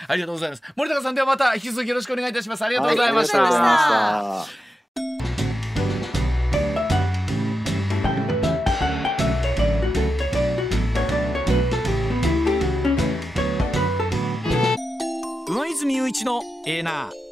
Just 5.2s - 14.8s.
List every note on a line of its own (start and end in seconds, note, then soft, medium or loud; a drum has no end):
5.20 5.36 B1 loud
5.20 snare soft
5.38 5.75 A1 loud
5.38 5.49 D3 medium
5.38 5.50 A3 medium
5.38 5.50 C4 medium
5.38 5.50 F#4 medium
5.38 5.50 A4 medium
5.38 kick soft
5.38 hi-hat pedal medium
5.38 ride medium
5.63 ride medium
5.75 5.98 G1 loud
5.75 5.97 D3 medium
5.75 5.98 F#3 medium
5.75 6.82 B3 medium
5.75 5.98 B3 medium
5.75 6.82 D4 medium
5.75 5.98 D4 medium
5.75 6.82 F#4 medium
5.75 6.82 G4 medium
5.75 5.98 G4 medium
5.75 6.82 B4 medium
5.75 kick soft
5.75 ride medium
5.89 snare soft
6.00 muted upright bass stroke soft
6.00 snare medium
6.14 6.51 B1 loud
6.14 6.25 D3 medium
6.14 6.26 F#3 medium
6.14 6.25 B3 medium
6.14 6.26 D4 medium
6.14 6.26 G4 medium
6.14 kick soft
6.14 hi-hat pedal medium
6.14 ride medium
6.51 6.89 D2 loud
6.51 6.73 D3 medium
6.51 6.74 F#3 medium
6.51 6.74 B3 medium
6.51 6.74 D4 medium
6.51 6.74 G4 medium
6.51 6.76 D5 medium
6.51 kick soft
6.51 ride medium
6.76 6.90 E5 loud
6.89 7.27 F#2 loud
6.89 7.01 D3 medium
6.89 7.01 F#3 medium
6.89 7.01 B3 medium
6.89 7.02 D4 medium
6.89 7.02 G4 medium
6.89 7.26 F#5 medium
6.89 kick soft
6.89 hi-hat pedal medium
6.89 ride medium
7.14 ride medium
7.28 7.65 A2 loud
7.28 7.50 C#3 medium
7.28 7.50 E3 medium
7.28 7.50 A3 medium
7.28 7.50 C#4 medium
7.28 7.50 G4 medium
7.28 kick soft
7.28 ride medium
7.65 8.03 G2 loud
7.65 7.77 C#3 medium
7.65 7.77 E3 medium
7.65 7.77 A3 medium
7.65 7.77 C#4 medium
7.65 7.78 G4 medium
7.65 kick soft
7.65 hi-hat pedal medium
7.65 ride medium
7.90 8.39 A3 medium
7.90 8.40 C#4 medium
7.90 8.40 E4 medium
7.90 8.40 G4 medium
7.90 8.40 A4 medium
7.90 ride medium
8.04 8.41 A2 medium
8.04 8.26 C#3 medium
8.04 8.26 E3 medium
8.04 8.26 A3 medium
8.04 8.26 C#4 medium
8.04 8.26 G4 medium
8.04 8.28 G5 loud
8.04 high tom medium
8.17 high tom medium
8.29 8.42 B4 medium
8.29 floor tom medium
8.42 8.65 E2 medium
8.42 8.54 C#3 medium
8.42 8.54 E3 medium
8.42 8.54 A3 medium
8.42 8.54 C#4 medium
8.42 8.55 G4 medium
8.42 8.66 E5 medium
8.42 snare medium
8.42 hi-hat pedal medium
8.66 8.80 G5 loud
8.66 kick medium
8.66 crash medium
8.80 9.03 D2 medium
8.80 9.02 D3 medium
8.80 9.02 F#3 medium
8.80 9.86 A3 medium
8.80 9.02 A3 medium
8.80 9.86 C#4 medium
8.80 9.03 C#4 medium
8.80 9.86 D4 medium
8.80 9.86 F#4 medium
8.80 9.02 F#4 medium
8.80 9.86 A4 medium
8.80 9.04 F#5 loud
8.80 kick soft
9.04 9.18 G5 loud
9.04 muted upright bass stroke soft
9.18 9.56 B1 loud
9.18 9.30 D3 medium
9.18 9.30 F#3 medium
9.18 9.30 A3 medium
9.18 9.30 C#4 medium
9.18 9.30 F#4 medium
9.18 9.43 E5 medium
9.18 kick soft
9.18 hi-hat pedal medium
9.18 ride medium
9.43 9.57 C#5 medium
9.43 ride medium
9.56 9.93 A1 medium
9.56 9.78 D3 medium
9.56 9.78 F#3 medium
9.56 9.79 A3 medium
9.56 9.79 C#4 medium
9.56 9.79 F#4 medium
9.56 9.81 D5 loud
9.56 kick soft
9.56 ride medium
9.82 9.95 F#4 medium
9.94 10.31 C#2 medium
9.94 10.06 D3 medium
9.94 10.06 F#3 medium
9.94 10.06 A3 medium
9.94 10.06 C#4 medium
9.94 10.07 F#4 medium
9.94 10.19 A4 medium
9.94 kick soft
9.94 hi-hat pedal medium
9.94 ride medium
10.19 10.33 C#5 loud
10.19 ride medium
10.32 10.69 B1 medium
10.32 10.54 B2 medium
10.32 10.54 F#3 medium
10.32 10.54 A3 medium
10.32 10.54 D4 medium
10.32 10.55 F#4 medium
10.32 10.57 D5 loud
10.32 kick soft
10.32 ride medium
10.58 10.73 F#4 medium
10.71 11.08 A1 loud
10.71 10.82 B2 medium
10.71 10.82 F#3 medium
10.71 10.83 A3 medium
10.71 10.83 D4 medium
10.71 10.83 F#4 medium
10.71 10.95 A4 medium
10.71 kick soft
10.71 hi-hat pedal medium
10.71 ride medium
10.95 11.44 A3 medium
10.95 11.44 B3 medium
10.95 11.44 D4 medium
10.95 11.44 F#4 medium
10.95 11.44 A4 medium
10.95 11.09 C#5 medium
10.95 ride medium
11.09 11.46 C#2 medium
11.09 11.30 B2 medium
11.09 11.30 F#3 medium
11.09 11.30 A3 medium
11.09 11.31 D4 medium
11.09 11.31 F#4 medium
11.09 11.34 D5 medium
11.09 kick soft
11.09 ride medium
11.35 11.47 C#5 medium
11.47 11.83 B1 loud
11.47 11.58 B2 medium
11.47 11.58 F#3 medium
11.47 11.59 A3 medium
11.47 11.59 D4 medium
11.47 11.59 F#4 loud
11.47 11.72 B4 loud
11.47 kick soft
11.47 hi-hat pedal soft
11.47 ride medium
11.71 11.88 A4 loud
11.71 snare soft
11.71 ride medium
11.84 12.21 A1 medium
11.84 12.06 C#3 medium
11.84 12.07 E3 medium
11.84 12.07 A3 medium
11.84 12.07 C#4 medium
11.84 12.07 G4 medium
11.84 12.10 G4 medium
11.84 kick soft
11.84 ride medium
12.10 12.23 B3 medium
12.22 12.59 D2 loud
12.22 12.34 C#3 medium
12.22 12.34 E3 medium
12.22 12.34 A3 medium
12.22 12.34 C#4 medium
12.22 12.47 E4 medium
12.22 12.34 G4 medium
12.22 kick soft
12.22 hi-hat pedal medium
12.22 ride medium
12.45 12.58 A3 medium
12.45 12.59 C#4 medium
12.45 12.59 E4 medium
12.45 12.59 G4 medium
12.45 12.62 G4 loud
12.45 12.59 A4 medium
12.45 ride medium
12.60 12.97 C#2 medium
12.60 12.82 C#3 medium
12.60 12.82 E3 medium
12.60 12.82 A3 medium
12.60 12.82 C#4 medium
12.60 12.85 F#4 medium
12.60 12.82 G4 medium
12.60 kick soft
12.60 ride medium
12.85 12.93 C#4 loud
12.97 13.35 E2 loud
12.97 13.09 C#3 medium
12.97 13.09 E3 medium
12.97 13.20 A3 medium
12.97 13.10 A3 medium
12.97 13.20 C#4 medium
12.97 13.10 C#4 medium
12.97 13.20 E4 medium
12.97 13.20 G4 medium
12.97 13.10 G4 medium
12.97 13.20 B4 medium
12.97 kick soft
12.97 hi-hat pedal medium
12.97 ride medium
13.22 ride medium
13.35 13.73 D2 loud
13.35 13.57 D3 medium
13.35 13.58 F#3 medium
13.35 13.58 B3 medium
13.35 13.58 F#4 medium
13.35 13.58 B4 medium
13.35 13.61 C#5 medium
13.35 kick soft
13.35 ride medium
13.59 13.73 A3 medium
13.59 13.73 B3 medium
13.59 13.73 D4 medium
13.59 13.73 F#4 medium
13.59 13.73 A4 medium
13.59 13.74 D5 loud
13.59 kick medium
13.73 14.11 F#2 loud
13.73 13.85 D3 medium
13.73 13.85 F#3 medium
13.73 13.86 B3 medium
13.73 13.86 F#4 medium
13.73 13.86 B4 medium
13.73 13.99 B4 medium
13.73 kick soft
13.73 hi-hat pedal medium
13.73 ride medium
14.00 14.08 A4 loud
14.10 14.49 A2 medium
14.10 14.33 D3 medium
14.10 14.33 F#3 medium
14.10 14.34 B3 medium
14.10 14.34 F#4 medium
14.10 14.34 B4 medium
14.10 kick soft
14.10 ride medium
14.44 14.52 E3 medium
14.44 14.52 G#4 medium
14.50 14.77 B2 loud
14.50 14.62 D3 medium
14.50 14.62 F#3 medium
14.50 14.77 F#3 medium
14.50 14.62 B3 medium
14.50 14.62 F#4 medium
14.50 14.77 A4 loud
14.50 14.62 B4 loud
14.50 hi-hat pedal medium
14.63 snare medium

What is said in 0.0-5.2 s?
ありがとうございます。森高さんではまた引き続きよろしくお願いいたします。ありがとうございました。はありがとうございまし